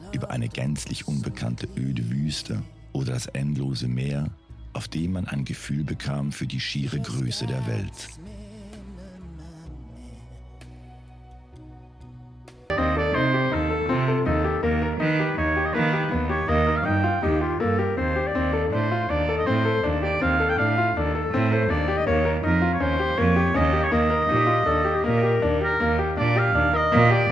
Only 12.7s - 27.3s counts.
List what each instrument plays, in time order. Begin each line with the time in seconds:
12.77 cello D#2, grand piano C4, oboe D#5
12.96 grand piano A4, oboe D5
13.15 cello C3, grand piano D#4, oboe C5
13.34 grand piano G4
13.52 cello D#2, grand piano D#4, oboe A4
13.70 grand piano A4
13.88 cello C3, grand piano C4, clarinet F4
14.08 grand piano A4
14.25 cello D#2, grand piano D#4, clarinet A4
14.44 grand piano G4
14.62 cello D#2, grand piano A#3, clarinet A#4
14.82 grand piano A#4
14.99 cello D#3, grand piano D#4, oboe B4
15.19 grand piano G4
15.37 cello D#2, grand piano D#4, oboe C#5
15.56 grand piano G4
15.65 oboe D#5
15.73 cello D#3, grand piano A#3, oboe B4
15.93 grand piano G4
16.11 cello D#2, grand piano B3
16.30 grand piano G4, oboe C#5
16.48 cello D#2, grand piano A#3, oboe D#5
16.67 grand piano A#4
16.76 oboe F5
16.85 cello G2, grand piano D#4, oboe G5
17.04 grand piano F4
17.22 cello D#2, grand piano D#4, clarinet G4
17.41 clarinet F4, grand piano G4
17.60 cello G2, grand piano A#3, clarinet A4
17.79 grand piano G4, clarinet A#4
17.97 cello D#2, grand piano C4, clarinet C5
18.16 grand piano G4
18.27 clarinet D5
18.35 cello D#2, grand piano C4
18.53 grand piano A4
18.72 cello A2, grand piano D4, oboe C5
18.91 grand piano F4
19.10 cello D#2, grand piano D4, oboe D5
19.29 grand piano A4
19.37 oboe D#5
19.46 cello A2, grand piano C4, oboe C5
19.65 grand piano A4
19.83 cello D#2, grand piano D4
20.02 grand piano G4, oboe D5
20.21 cello D#2, grand piano C4, oboe F5
20.40 grand piano A4
20.49 oboe G5
20.58 cello A2, grand piano D4, oboe F5
20.78 grand piano F4
20.96 cello D#2, grand piano D4, clarinet A4
21.15 grand piano A4
21.33 cello A2, grand piano C4
21.52 grand piano A4, clarinet C5
21.70 cello D#2, grand piano D4, clarinet D5
21.88 grand piano G4
21.97 clarinet D#5
22.07 cello D#2, grand piano A#3, clarinet C#5
22.25 grand piano A#4
22.43 cello F2, grand piano D#4, oboe A#4
22.62 grand piano F4
22.73 oboe C#5
22.80 cello D#2, grand piano C#4, oboe C5
23.00 grand piano G4
23.17 cello F2, grand piano A#3, oboe C#5
23.36 grand piano G4
23.54 cello D#2, grand piano C#4, oboe D#5
23.73 grand piano G4
23.83 oboe C#5
23.91 cello D#2, grand piano A#3, oboe D#5
24.10 grand piano A#4
24.29 cello A#2, grand piano D#4, clarinet G4
24.47 grand piano F4
24.66 cello D#2, grand piano D4, clarinet A4
24.85 grand piano G4
24.95 clarinet G4
25.04 cello A#2, grand piano A#3, clarinet A#4
25.23 grand piano G4
25.42 cello D#2, grand piano D4
25.61 grand piano G4, oboe A#4
25.80 cello D#2, grand piano A#3
25.99 grand piano G4
26.17 cello A#2, grand piano D4, oboe D5
26.36 grand piano G4, oboe F5
26.55 cello D#2, grand piano D4
26.73 grand piano A#4, oboe D#5
26.92 cello A#2, grand piano A#3
27.11 grand piano G4, oboe D5